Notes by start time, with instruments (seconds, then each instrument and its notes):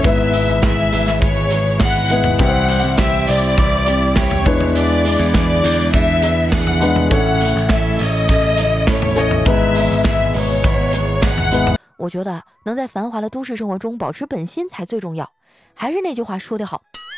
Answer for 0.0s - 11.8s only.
Already playing: string section E4
0.03 picked electric bass G#1, grand piano G#2 G#3 B3 E4 B4, string section B2 E3 G#3, steel-string acoustic guitar G#3 B3 E4 G#4, violin section E5, kick, hi-hat pedal, open hi-hat
0.34 steel-string acoustic guitar B3 E4 G#4, hi-hat pedal, open hi-hat
0.49 picked electric bass G#1
0.62 steel-string acoustic guitar G#3 B3 E4 G#4, violin section E5, kick, snare, hi-hat pedal, open hi-hat
0.92 picked electric bass G#1, steel-string acoustic guitar B3 E4 G#4, hi-hat pedal, open hi-hat
1.07 snare
1.21 picked electric bass G#1, steel-string acoustic guitar G#3 B3 E4 G#4, violin section C#5, kick, hi-hat pedal, open hi-hat
1.50 steel-string acoustic guitar B3 E4 G#4, hi-hat pedal, open hi-hat
1.80 steel-string acoustic guitar G#3 B3 E4 G#4, violin section F#5, kick, snare, hi-hat pedal, open hi-hat
2.09 grand piano G#3 B3 E4 B4, steel-string acoustic guitar B3 E4 G#4, hi-hat pedal, open hi-hat
2.24 floor tom
2.39 picked electric bass C2, steel-string acoustic guitar C3 E3 C4 E4 G4, grand piano C3 G3 C4 E4 B4, string section C3 G3, violin section F#5, kick, hi-hat pedal, open hi-hat
2.48 grand piano C5
2.68 steel-string acoustic guitar C4 E4 G4, hi-hat pedal, open hi-hat
2.84 picked electric bass C2
2.97 steel-string acoustic guitar C3 E3 C4 E4 G4, violin section E5, kick, snare, hi-hat pedal, open hi-hat
3.28 picked electric bass C2, steel-string acoustic guitar C4 E4 G4, violin section D5, hi-hat pedal, open hi-hat
3.57 picked electric bass C2, steel-string acoustic guitar E3 C4 E4 G4, kick, hi-hat pedal, open hi-hat
3.86 steel-string acoustic guitar C4 E4 G4, hi-hat pedal, open hi-hat
4.15 steel-string acoustic guitar C3 E3 C4 E4 G4, violin section C#5, kick, snare, hi-hat pedal, open hi-hat
4.31 floor tom
4.45 picked electric bass E2, string section D3 G#3 B3, grand piano E3 G#3 D4 E4 B4, steel-string acoustic guitar B3 D4 G#4, kick, hi-hat pedal, open hi-hat
4.60 floor tom
4.75 steel-string acoustic guitar E3 B3 D4 G#4, violin section D5, hi-hat pedal, open hi-hat
5.04 steel-string acoustic guitar B3 D4 G#4, hi-hat pedal, open hi-hat
5.20 picked electric bass E2
5.33 steel-string acoustic guitar E3 B3 D4 G#4, violin section D5, kick, snare, hi-hat pedal, open hi-hat
5.63 picked electric bass E2, steel-string acoustic guitar B3 D4 G#4, hi-hat pedal, open hi-hat
5.92 picked electric bass E2, steel-string acoustic guitar E3 B3 D4 G#4, violin section E5, kick, hi-hat pedal, open hi-hat
6.22 steel-string acoustic guitar B3 D4 G#4, hi-hat pedal, open hi-hat
6.52 steel-string acoustic guitar E3 B3 D4 G#4, violin section F#5, kick, snare, hi-hat pedal, open hi-hat
6.67 floor tom
6.80 grand piano G#3 D4 E4 B4, steel-string acoustic guitar B3 D4 G#4, hi-hat pedal, open hi-hat
6.96 floor tom
7.10 picked electric bass A1, grand piano A2 A3 C#4 E4 C#5, steel-string acoustic guitar A2 E3 A3 C#4 E4 A4, string section C#3 E3 A3, violin section F#5, kick, hi-hat pedal, open hi-hat
7.40 steel-string acoustic guitar A3 C#4 E4 A4, hi-hat pedal, open hi-hat
7.56 picked electric bass A1
7.69 steel-string acoustic guitar A2 E3 A3 C#4 E4 A4, violin section E5, kick, snare, hi-hat pedal, open hi-hat
7.99 picked electric bass A1, steel-string acoustic guitar A3 C#4 E4 A4, violin section D#5, hi-hat pedal, open hi-hat
8.28 picked electric bass A1, steel-string acoustic guitar A3 C#4 E4 A4, kick, hi-hat pedal, open hi-hat
8.57 steel-string acoustic guitar A3 C#4 E4 A4, hi-hat pedal, open hi-hat
8.87 steel-string acoustic guitar A2 E3 A3 C#4 E4 A4, violin section C#5, kick, snare, hi-hat pedal, open hi-hat
9.02 floor tom
9.16 grand piano A3 C#4 E4 C#5, steel-string acoustic guitar A3 C#4 E4 A4, violin section D#5, hi-hat pedal, open hi-hat
9.31 floor tom
9.45 picked electric bass G#1, grand piano G#2 G#3 B3 E4 B4, string section B2 G#3, steel-string acoustic guitar G#3 B3 E4 G#4, violin section E5, kick, hi-hat pedal, open hi-hat
9.75 steel-string acoustic guitar B3 E4 G#4, hi-hat pedal, open hi-hat
9.91 picked electric bass G#1
10.04 steel-string acoustic guitar G#3 B3 E4 G#4, violin section E5, kick, snare, hi-hat pedal, open hi-hat
10.33 picked electric bass G#1, steel-string acoustic guitar B3 E4 G#4, violin section C#5, hi-hat pedal, open hi-hat
10.63 picked electric bass G#1, steel-string acoustic guitar G#3 B3 E4 G#4, kick, hi-hat pedal, open hi-hat
10.93 steel-string acoustic guitar B3 E4 G#4, hi-hat pedal, open hi-hat
11.22 steel-string acoustic guitar G#3 B3 E4 G#4, violin section F#5, kick, snare, hi-hat pedal, open hi-hat
11.38 floor tom
11.51 grand piano G#3 B3 E4 B4, steel-string acoustic guitar B3 E4 G#4, hi-hat pedal, open hi-hat
11.67 floor tom